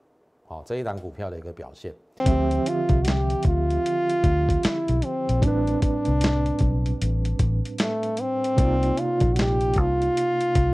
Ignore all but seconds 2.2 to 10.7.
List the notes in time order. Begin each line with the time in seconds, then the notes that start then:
Already playing: C4
2.24 D2 D3 C4 E5, kick, closed hi-hat
2.30 F3 G4
2.51 closed hi-hat
2.66 F4, closed hi-hat
2.89 C2, kick, closed hi-hat
3.03 F#4, closed hi-hat
3.08 G4, snare
3.30 closed hi-hat
3.43 D2, kick, closed hi-hat
3.47 F4
3.71 closed hi-hat
3.86 closed hi-hat
4.10 closed hi-hat
4.24 D2, kick, closed hi-hat
4.49 kick, closed hi-hat
4.63 E4, muted fingered electric bass stroke, snare, closed hi-hat
4.88 B1, closed hi-hat
5.02 C4, closed hi-hat
5.29 A#1, closed hi-hat
5.40 A1 A2 G3 C4, kick, closed hi-hat
5.44 D4 B4
5.67 closed hi-hat
5.82 D4, kick, closed hi-hat
6.05 C2, closed hi-hat
6.21 snare, closed hi-hat
6.46 closed hi-hat
6.59 B1, kick, closed hi-hat
6.86 closed hi-hat
7.02 A1, closed hi-hat
7.25 closed hi-hat
7.39 A1, kick, closed hi-hat
7.65 closed hi-hat
7.78 A3, snare, closed hi-hat
8.03 closed hi-hat
8.17 closed hi-hat
8.21 C4
8.44 closed hi-hat
8.56 C2 C3 A#3 D5, kick, closed hi-hat
8.62 D#4 F4
8.83 closed hi-hat
8.97 F4, closed hi-hat
9.20 A#1, kick, closed hi-hat
9.34 F#4, closed hi-hat
9.39 G4, snare
9.61 closed hi-hat
9.74 C2, kick, closed hi-hat
9.79 F4
10.02 closed hi-hat
10.17 closed hi-hat
10.41 closed hi-hat
10.55 C2, kick, closed hi-hat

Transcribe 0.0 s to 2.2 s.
好这一档股票的一个表现。